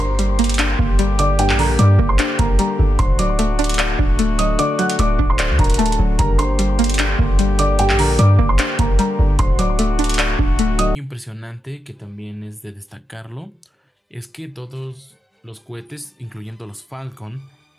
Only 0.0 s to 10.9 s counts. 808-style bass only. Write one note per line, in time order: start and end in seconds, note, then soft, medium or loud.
0.00 0.75 G1 loud
0.79 1.51 G1 loud
1.50 1.77 A#1 loud
1.79 1.98 G2 loud
1.99 2.18 G1 loud
2.39 2.58 G1 loud
2.79 2.98 G1 loud
2.99 3.95 D1 loud
3.99 4.56 D1 loud
4.99 5.18 D1 loud
5.19 5.51 D1 loud
5.50 5.58 D2 loud
5.59 5.97 D1 loud
5.99 6.18 D1 loud
6.19 7.15 G1 loud
7.19 7.91 G1 loud
7.89 8.17 A#1 loud
8.19 8.38 G2 loud
8.39 8.58 G1 loud
8.79 8.98 G1 loud
9.19 9.38 G1 loud
9.39 10.35 D1 loud
10.39 10.95 D1 loud